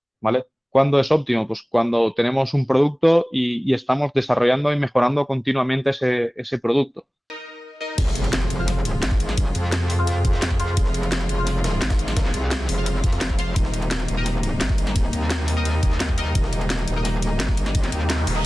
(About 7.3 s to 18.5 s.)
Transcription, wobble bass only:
7.98 8.49 F1 loud
8.50 9.01 F1 loud
9.03 9.54 G#1 medium
9.55 10.41 F2 loud
10.42 10.76 F2 loud
10.77 11.28 F1 loud
11.29 11.80 F1 loud
11.82 12.33 G#1 medium
12.34 12.67 C2 loud
12.69 13.02 F1 loud
13.04 13.20 F2 loud
13.21 13.55 F1 loud
13.56 14.07 D#1 loud
14.09 14.59 D#1 loud
14.61 15.12 G1 medium
15.13 15.99 D#2 loud
16.00 16.34 D#2 loud
16.35 16.86 D#1 loud
16.88 17.39 D#1 loud
17.40 17.91 G1 loud
17.92 18.26 D#2 loud
18.27 18.43 D#1 loud

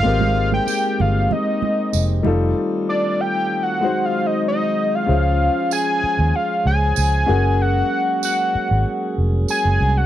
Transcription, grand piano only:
0.03 2.20 G#3 medium
0.03 2.21 C4 medium
0.03 2.21 G4 medium
0.07 2.22 A#4 medium
2.23 3.78 G3 medium
2.23 3.79 D#4 medium
2.23 3.79 F4 medium
2.23 3.80 A4 medium
3.81 5.05 G#3 medium
3.81 5.05 D#4 medium
3.81 5.06 F#4 medium
3.81 5.07 C5 medium
5.06 7.23 C#4 medium
5.06 7.24 F4 medium
5.06 7.24 G#4 medium
5.06 7.25 C5 medium
5.06 5.15 E5 medium
5.17 7.28 F5 medium
7.26 9.75 C#4 medium
7.26 9.76 F#4 medium
7.26 9.76 G#4 medium
7.26 9.76 A#4 medium
7.26 9.77 F#5 medium

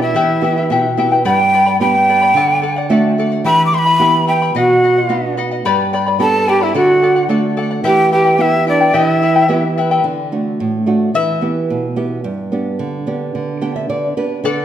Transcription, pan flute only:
0.02 0.94 E4 medium
4.56 5.34 F#4 medium
6.21 6.50 A4 medium
6.49 6.65 G4 medium
6.63 6.75 E4 medium
6.76 7.27 F#4 medium
7.85 8.11 G4 medium
8.13 8.43 G4 medium
8.42 8.67 E4 medium
8.68 8.98 D4 medium
8.96 9.78 E4 medium

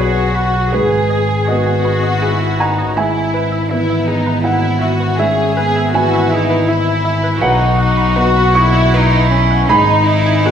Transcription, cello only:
0.00 0.36 G#4 medium
0.34 0.72 F#4 soft
0.72 2.19 G#4 medium
2.22 2.62 E4 medium
2.61 2.99 D#4 soft
2.97 3.72 E4 soft
3.71 5.20 B3 medium
5.20 5.60 C#4 medium
5.58 5.97 B3 medium
5.95 6.35 E4 medium
6.33 6.69 D#4 medium
6.68 7.42 E4 medium
7.42 8.95 F#4 medium
8.94 9.70 E4 medium
9.69 10.51 D#4 medium

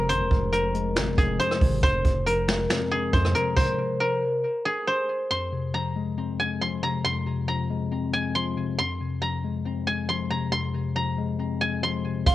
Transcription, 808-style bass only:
0.00 0.11 F1 loud
0.09 0.22 G#1 loud
0.21 0.30 F1 loud
0.31 0.98 F1 loud
0.96 1.09 G#1 loud
1.08 1.17 F1 loud
1.18 1.39 F1 loud
1.61 1.82 G#1 loud
1.83 2.04 F1 loud
2.05 2.67 F1 loud
3.13 3.34 F2 loud
12.26 12.35 F1 loud

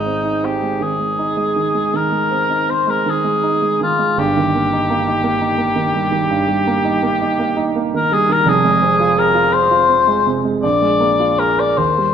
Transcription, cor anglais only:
0.00 0.46 D#4 medium
0.45 0.84 G4 medium
0.83 1.97 G#4 medium
1.96 2.72 A#4 medium
2.70 2.92 C5 medium
2.90 3.11 A#4 medium
3.09 3.82 G#4 medium
3.83 4.20 F4 medium
4.19 7.79 G4 medium
7.96 8.14 A#4 medium
8.13 8.34 G#4 loud
8.32 8.50 A#4 medium
8.48 9.20 G#4 medium
9.19 9.55 A#4 medium
9.53 10.36 C5 loud
10.62 11.41 D5 medium
11.39 11.61 A#4 medium
11.60 11.79 D5 medium
11.77 12.13 C5 medium

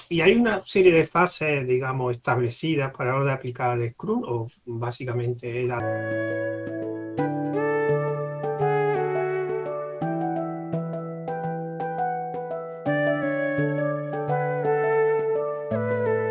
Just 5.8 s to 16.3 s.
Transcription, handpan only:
5.80 7.13 A2 medium
5.80 5.94 E4 medium
5.80 6.30 C#5 medium
5.80 6.11 F#5 medium
6.11 6.47 E4 medium
6.30 6.82 B4 medium
6.67 7.02 E4 medium
6.82 7.37 A4 medium
7.18 7.85 D3 medium
7.18 7.54 D4 medium
7.18 7.73 G5 medium
7.53 7.88 D5 medium
7.89 8.56 D3 medium
7.89 8.25 A4 medium
7.89 8.07 D5 medium
8.08 8.60 D5 medium
8.43 8.80 A4 medium
8.43 8.96 G5 medium
8.60 9.98 D3 medium
8.60 8.95 F#5 medium
8.96 9.31 A4 medium
8.96 9.51 F#5 medium
9.15 9.67 E5 medium
9.49 9.86 A4 medium
9.66 10.21 D5 medium
10.01 10.69 E3 medium
10.01 10.38 E4 medium
10.01 10.57 G5 medium
10.21 10.73 F#5 medium
10.36 10.72 E5 medium
10.73 11.40 E3 medium
10.73 11.09 B4 medium
10.73 10.92 E5 medium
10.93 11.45 E5 medium
11.28 11.64 B4 medium
11.28 11.42 G5 medium
11.44 12.83 E3 medium
11.44 11.79 G5 medium
11.80 12.16 B4 medium
11.80 12.35 G5 medium
11.98 12.51 F#5 medium
12.34 12.70 B4 medium
12.51 13.06 E5 medium
12.86 13.54 D3 medium
12.86 13.22 D4 medium
12.86 13.41 G5 medium
13.07 13.58 E5 medium
13.23 13.57 D4 medium
13.58 14.25 D3 medium
13.58 14.13 D4 medium
13.58 13.94 A4 medium
13.78 14.29 D5 medium
14.13 14.49 A4 medium
14.13 14.64 G5 medium
14.28 15.66 D3 medium
14.28 14.64 F#5 medium
14.65 15.00 A4 medium
14.65 15.19 F#5 medium
14.84 15.35 E5 medium
15.19 15.55 A4 medium
15.35 15.90 D5 medium
15.71 16.31 A2 medium
15.71 16.06 A3 medium
15.71 16.26 E5 medium
15.91 16.31 B4 medium
16.06 16.31 A4 medium

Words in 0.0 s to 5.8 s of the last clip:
hay una serie de fases, digamos, establecidas para la hora de aplicar el Scrum, o básicamente